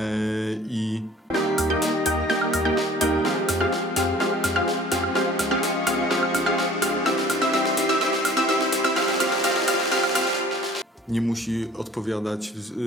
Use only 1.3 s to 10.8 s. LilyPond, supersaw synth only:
\new Staff \with { instrumentName = "Supersaw synth" } { \time 4/4 \key ees \mixolydian \tempo 4 = 126 <bes ees' g' ees'' g''>16 r8 <bes ees' g' ees'' g''>8 r16 <bes ees' g' ees'' g''>8 <bes ees' g' ees'' g''>8. <bes ees' g' ees'' g''>16 r8 <bes ees' g' ees'' g''>8 | <c' f' g' aes' f''>16 r8 <c' f' g' aes' f''>8 r16 <c' f' g' aes' f''>8 <c' f' g' aes' f''>16 r8 <c' f' g' aes' f''>8 r16 <c' f' g' aes' f''>8 | <c' f' g' aes' f''>16 r8 <c' f' g' aes' f''>8 r16 <c' f' g' aes' f''>8 <c' f' g' aes' f''>16 r8 <c' f' g' aes' f''>8 r16 <c' f' g' aes' f''>8 | <c' e' g' e''>16 r8 <c' e' g' e''>16 <c' e' g' e''>16 r8 <c' e' g' e''>16 <c' e' g' e''>16 r8 <c' e' g' e''>16 <c' e' g' e''>16 r8 <c' e' g' e''>16 |
<c' f' g' f''>16 r16 <c' f' g' f''>16 r16 <c' f' g' f''>16 r16 <c' f' g' f''>16 r16 <c' f' g' f''>16 r16 <c' f' g' f''>16 r4 r16 | }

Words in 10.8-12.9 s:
nie musi odpowiadać.